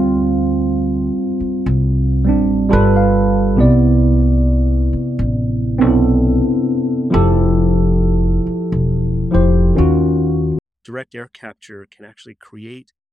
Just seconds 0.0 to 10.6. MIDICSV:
0, 0, Header, 1, 4, 480
1, 0, Start_track
1, 0, Tempo, 882353
1, 31, Time_signature, 4, 2, 24, 8
1, 5760, End_track
2, 0, Start_track
2, 0, Title_t, "Tine electric piano"
2, 0, Program_c, 0, 4
2, 0, Control_c, 0, 64, 127
2, 0, Note_on_c, 0, 55, 95
2, 0, Note_on_c, 0, 60, 91
2, 0, Note_on_c, 0, 65, 108
2, 661, Note_off_c, 0, 55, 0
2, 667, Note_off_c, 0, 60, 0
2, 673, Note_off_c, 0, 65, 0
2, 1221, Note_on_c, 0, 55, 78
2, 1233, Note_on_c, 0, 60, 80
2, 1244, Note_on_c, 0, 62, 89
2, 1457, Note_off_c, 0, 55, 0
2, 1463, Note_on_c, 0, 55, 105
2, 1471, Note_on_c, 0, 65, 88
2, 1472, Note_off_c, 0, 60, 0
2, 1473, Note_on_c, 0, 81, 86
2, 1478, Note_off_c, 0, 62, 0
2, 1478, Note_on_c, 0, 69, 91
2, 1479, Control_c, 0, 64, 0
2, 1485, Note_on_c, 0, 71, 114
2, 1573, Control_c, 0, 64, 127
2, 1605, Note_off_c, 0, 81, 0
2, 1612, Note_on_c, 0, 77, 72
2, 1906, Note_off_c, 0, 55, 0
2, 1910, Note_off_c, 0, 65, 0
2, 1913, Note_off_c, 0, 69, 0
2, 1917, Note_off_c, 0, 71, 0
2, 1928, Note_off_c, 0, 77, 0
2, 1940, Note_on_c, 0, 48, 102
2, 1949, Note_on_c, 0, 59, 86
2, 1953, Note_on_c, 0, 64, 91
2, 1959, Control_c, 0, 64, 0
2, 1961, Note_on_c, 0, 74, 105
2, 2043, Control_c, 0, 64, 127
2, 2823, Note_off_c, 0, 48, 0
2, 2828, Note_off_c, 0, 59, 0
2, 2830, Note_off_c, 0, 64, 0
2, 2833, Note_off_c, 0, 74, 0
2, 3146, Note_on_c, 0, 60, 88
2, 3153, Note_on_c, 0, 59, 76
2, 3159, Note_on_c, 0, 62, 61
2, 3165, Note_on_c, 0, 69, 83
2, 3197, Note_off_c, 0, 62, 0
2, 3197, Note_on_c, 0, 64, 80
2, 3807, Note_off_c, 0, 60, 0
2, 3810, Note_off_c, 0, 59, 0
2, 3816, Note_off_c, 0, 69, 0
2, 3832, Note_off_c, 0, 64, 0
2, 3864, Note_on_c, 0, 53, 91
2, 3874, Note_on_c, 0, 64, 88
2, 3878, Control_c, 0, 64, 0
2, 3880, Note_on_c, 0, 67, 80
2, 3886, Note_on_c, 0, 69, 103
2, 3985, Control_c, 0, 64, 127
2, 4745, Note_off_c, 0, 53, 0
2, 4750, Note_off_c, 0, 64, 0
2, 4753, Note_off_c, 0, 67, 0
2, 4756, Note_off_c, 0, 69, 0
2, 5063, Note_on_c, 0, 53, 73
2, 5069, Note_on_c, 0, 64, 71
2, 5078, Note_on_c, 0, 67, 69
2, 5083, Note_on_c, 0, 72, 90
2, 5304, Note_on_c, 0, 51, 98
2, 5307, Note_off_c, 0, 53, 0
2, 5310, Note_off_c, 0, 64, 0
2, 5312, Note_on_c, 0, 61, 88
2, 5315, Note_off_c, 0, 67, 0
2, 5317, Note_off_c, 0, 72, 0
2, 5318, Control_c, 0, 64, 0
2, 5321, Note_on_c, 0, 65, 90
2, 5325, Note_on_c, 0, 66, 106
2, 5428, Control_c, 0, 64, 127
2, 5746, Note_off_c, 0, 51, 0
2, 5750, Note_off_c, 0, 61, 0
2, 5755, Note_off_c, 0, 65, 0
2, 5757, Note_off_c, 0, 66, 0
2, 5760, End_track
3, 0, Start_track
3, 0, Title_t, "Upright bass"
3, 0, Program_c, 1, 32
3, 0, Note_on_c, 1, 38, 92
3, 588, Note_off_c, 1, 38, 0
3, 905, Note_on_c, 1, 36, 92
3, 1242, Note_off_c, 1, 36, 0
3, 1242, Note_on_c, 1, 33, 98
3, 1485, Note_on_c, 1, 31, 105
3, 1493, Note_off_c, 1, 33, 0
3, 1961, Note_off_c, 1, 31, 0
3, 1961, Note_on_c, 1, 36, 110
3, 2654, Note_off_c, 1, 36, 0
3, 2823, Note_on_c, 1, 33, 88
3, 3161, Note_off_c, 1, 33, 0
3, 3161, Note_on_c, 1, 35, 86
3, 3472, Note_off_c, 1, 35, 0
3, 3883, Note_on_c, 1, 29, 110
3, 4575, Note_off_c, 1, 29, 0
3, 4745, Note_on_c, 1, 28, 85
3, 5018, Note_off_c, 1, 28, 0
3, 5083, Note_on_c, 1, 29, 86
3, 5276, Note_off_c, 1, 29, 0
3, 5322, Note_on_c, 1, 39, 93
3, 5712, Note_off_c, 1, 39, 0
3, 5760, End_track
4, 0, Start_track
4, 0, Title_t, "Muted upright bass strokes"
4, 763, Note_on_c, 9, 29, 49
4, 818, Note_off_c, 9, 29, 0
4, 2681, Note_on_c, 9, 29, 51
4, 2736, Note_off_c, 9, 29, 0
4, 4605, Note_on_c, 9, 29, 48
4, 4660, Note_off_c, 9, 29, 0
4, 5760, End_track
0, 0, End_of_file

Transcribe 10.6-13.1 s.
direct air capture can actually create,